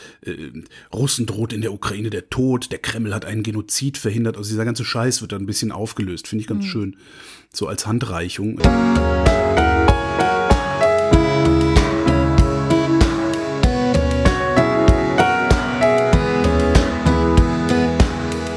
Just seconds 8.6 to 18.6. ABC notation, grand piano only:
X:1
M:4/4
L:1/8
Q:1/4=96
K:Elyd
V:1 name="Grand piano"
z2 [Ge] [Af] [cg] [Af] [cg] [Ge]- | [Ge] z6 z | z2 [Fc] [Ge]2 [Af]2 [Ge]- | [Ge]3 z4 z |]
V:2 name="Grand piano" clef=bass
[F,A,C] z6 z | [C,G,E]3 [C,G,E] z4 | z3 [B,,F,C]3 z2 | [E,G,B,]3 [E,G,B,] z4 |]